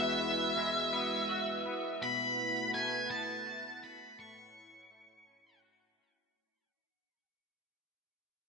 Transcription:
Already playing: clean electric guitar E2 G#3 B3 F#4, analog synth pad G#3 E4 F#4 B4 E5, lead electric guitar E5
0.57 clean electric guitar G#3
0.93 clean electric guitar B3
1.29 clean electric guitar F#4
1.66 clean electric guitar B3
2.01 clean electric guitar B2, analog synth pad A3 E4 B4 F#5, lead electric guitar B5
2.74 clean electric guitar A3, lead electric guitar G#5
3.10 clean electric guitar B3, lead electric guitar A5
3.46 clean electric guitar F#4
3.83 clean electric guitar B3, lead electric guitar B5
4.18 clean electric guitar A2, analog synth pad E4 C#5, lead electric guitar C#6
4.91 clean electric guitar A3
5.27 clean electric guitar C#4
5.62 clean electric guitar F#4
5.98 clean electric guitar C#4

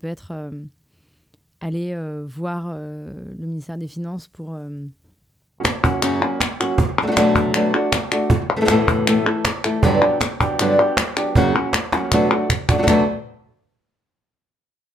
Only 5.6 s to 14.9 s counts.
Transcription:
5.63 muted nylon-string guitar stroke, cajon slap, clap
5.83 nylon-string guitar F#3 A#3 C#4 F#4, cajon bass
6.02 nylon-string guitar F#2 C#3 F#3 A#3 C#4 F#4, clap
6.22 nylon-string guitar F#3 A#3 C#4 F#4
6.40 muted nylon-string guitar stroke, cajon slap, clap
6.60 nylon-string guitar F#3 A#3 C#4 F#4, clap
6.78 muted nylon-string guitar stroke, cajon bass
7.02 nylon-string guitar F#3 A3 D4 F#4
7.07 nylon-string guitar F#3 A3 D4 F#4
7.12 nylon-string guitar F#3 A3 D4 F#4
7.16 nylon-string guitar B2 F#3 A3 D4 F#4, cajon slap, clap
7.35 cajon bass
7.54 nylon-string guitar B2 F#3 A3 D4 F#4, cajon slap, clap
7.74 nylon-string guitar A3 D4 F#4
7.92 muted nylon-string guitar stroke, cajon slap, clap
8.12 nylon-string guitar A3 D4 F#4, clap
8.30 muted nylon-string guitar stroke, cajon bass
8.56 nylon-string guitar B2 E3 A3 E4 A4
8.61 nylon-string guitar B2 E3 A3 E4 A4
8.65 nylon-string guitar B2 E3 A3 E4 A4, cajon slap, clap
8.70 nylon-string guitar A2 B2 E3 A3 E4 A4
8.88 cajon bass
9.07 nylon-string guitar A2 B2 E3 A3 E4 A4, cajon slap, clap
9.27 nylon-string guitar E3 A3 E4 A4
9.45 muted nylon-string guitar stroke, cajon slap, clap
9.64 nylon-string guitar E3 A3 E4 A4, clap
9.83 nylon-string guitar G2 D3 F#3 B3 D4 G4, cajon bass
10.01 nylon-string guitar F#3 B3 D4 G4, cajon slap
10.20 muted nylon-string guitar stroke, cajon slap, clap
10.40 nylon-string guitar F#3 B3 D4 G4, cajon bass
10.59 nylon-string guitar G2 D3 F#3 B3 D4 G4, cajon slap, clap
10.80 nylon-string guitar F#3 B3 D4 G4
10.97 muted nylon-string guitar stroke, cajon slap, clap
11.17 nylon-string guitar F#3 B3 D4 G4, cajon slap, clap
11.35 nylon-string guitar F#2 C#3 F#3 A#3 C#4 F#4, cajon bass
11.55 nylon-string guitar F#3 A#3 C#4 F#4, cajon slap
11.73 muted nylon-string guitar stroke, cajon slap, clap
11.92 nylon-string guitar F#3 A#3 C#4 F#4, cajon slap
12.12 nylon-string guitar B2 F#3 A3 D4 F#4, cajon bass, clap
12.31 nylon-string guitar A3 D4 F#4
12.50 muted nylon-string guitar stroke, cajon bass, clap
12.69 nylon-string guitar A3 D4 F#4, cajon bass, clap
12.78 nylon-string guitar F#3 A3 D4 F#4
12.83 nylon-string guitar F#3 A3 D4 F#4
12.87 nylon-string guitar B2 F#3 A3 D4 F#4, cajon bass, clap

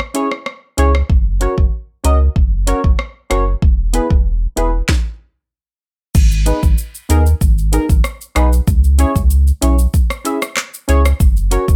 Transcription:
0.00 cross-stick
0.14 synth stab C#4 E4 G#4 C#5, closed hi-hat
0.32 cross-stick
0.46 cross-stick
0.77 sub bass C#2, synth stab C#4 E4 G#4 C#5, closed hi-hat
0.95 cross-stick
1.10 sub bass F#1, kick
1.41 synth stab C#4 F#4 A#4 C#5, closed hi-hat
1.58 sub bass F#1, kick
2.04 sub bass C#2, synth stab C#4 F#4 A#4 D#5, closed hi-hat
2.36 sub bass F#1, kick
2.67 synth stab C#4 F#4 A#4 C#5, closed hi-hat
2.84 sub bass F#1, kick
2.99 cross-stick
3.30 sub bass F#1, synth stab C#4 F#4 A#4 C#5, cross-stick, closed hi-hat
3.62 sub bass E1, kick
3.93 synth stab B3 E4 G#4 B4, closed hi-hat
4.10 sub bass E1, kick
4.56 sub bass E1, synth stab B3 E4 G#4 B4, closed hi-hat
4.89 kick, snare
6.15 sub bass G#1, kick, crash, shaker
6.31 shaker
6.46 synth stab B3 D#4 G#4 B4, closed hi-hat, shaker
6.63 sub bass G#1, kick, shaker
6.78 shaker
6.95 shaker
7.09 sub bass D#2, synth stab B3 D#4 G#4 A#4, closed hi-hat, shaker
7.26 shaker
7.41 sub bass G#1, kick, shaker
7.58 shaker
7.72 synth stab B3 D#4 G#4 A#4, closed hi-hat, shaker
7.89 sub bass G#1, kick, shaker
8.04 cross-stick, shaker
8.21 shaker
8.35 sub bass B1, synth stab B3 D#4 G#4 B4, cross-stick, closed hi-hat, shaker
8.53 shaker
8.68 sub bass C#2, kick, shaker
8.84 shaker
8.98 synth stab C#4 E4 G#4 C#5, closed hi-hat, shaker
9.16 sub bass C#2, kick, shaker
9.30 shaker
9.47 shaker
9.61 sub bass B1, synth stab C#4 E4 G#4 C#5, closed hi-hat, shaker
9.79 shaker
9.94 kick, shaker
10.10 cross-stick, shaker
10.24 synth stab C#4 E4 G#4 E5, closed hi-hat, shaker
10.42 cross-stick, shaker
10.57 cross-stick, clap, shaker
10.74 shaker
10.88 sub bass C#2, synth stab C#4 E4 G#4 C#5, closed hi-hat, shaker
11.06 cross-stick, shaker
11.20 sub bass F#1, kick, shaker
11.37 shaker
11.51 synth stab C#4 F#4 A#4 C#5, closed hi-hat, shaker
11.68 sub bass F#1, kick, shaker

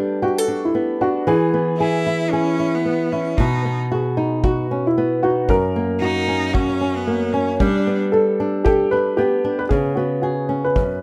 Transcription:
Already playing: nylon-string guitar G3 B3 D4 A4, upright piano G4
0.22 upright piano F#4, nylon-string guitar G4
0.38 nylon-string guitar A4
0.48 nylon-string guitar D4
0.65 upright piano E4
0.75 nylon-string guitar B3
1.01 nylon-string guitar D4, upright piano F#4
1.27 nylon-string guitar E3, upright piano G#4
1.54 nylon-string guitar B3
1.79 cello E4, nylon-string guitar G#4
2.06 nylon-string guitar E4
2.31 cello C#4, nylon-string guitar G#4
2.60 nylon-string guitar E4
2.75 cello B3
2.85 nylon-string guitar B3
3.12 cello C#4, nylon-string guitar E4
3.38 nylon-string guitar B2, cello D#4, kick
3.65 nylon-string guitar B3
3.92 nylon-string guitar F#4, upright piano G#4
4.17 nylon-string guitar D#4
4.44 nylon-string guitar F#4, upright piano F#4, kick
4.71 nylon-string guitar C#4
4.87 upright piano E4
4.98 nylon-string guitar B3
5.23 nylon-string guitar D#4, upright piano F#4
5.49 nylon-string guitar F#2, upright piano A#4, kick
5.76 nylon-string guitar A#3
6.01 cello D#4, nylon-string guitar F#4
6.28 nylon-string guitar C#4
6.53 cello C#4, nylon-string guitar F#4, kick
6.81 nylon-string guitar C#4
6.96 cello B3
7.07 nylon-string guitar A#3
7.33 cello C#4, nylon-string guitar C#4
7.60 nylon-string guitar G3, cello D4, kick
7.87 nylon-string guitar B3
8.12 upright piano A4, nylon-string guitar A4
8.40 nylon-string guitar D4
8.65 upright piano G4, nylon-string guitar A4, kick
8.91 nylon-string guitar D4, upright piano B4
9.17 nylon-string guitar B3, upright piano G4
9.44 nylon-string guitar D4
9.59 upright piano B4
9.69 nylon-string guitar C#3, upright piano G#4, kick
9.95 nylon-string guitar B3, upright piano F#4
10.22 upright piano F#4, nylon-string guitar G#4
10.49 nylon-string guitar C#4
10.64 upright piano B4
10.76 nylon-string guitar F#2, kick

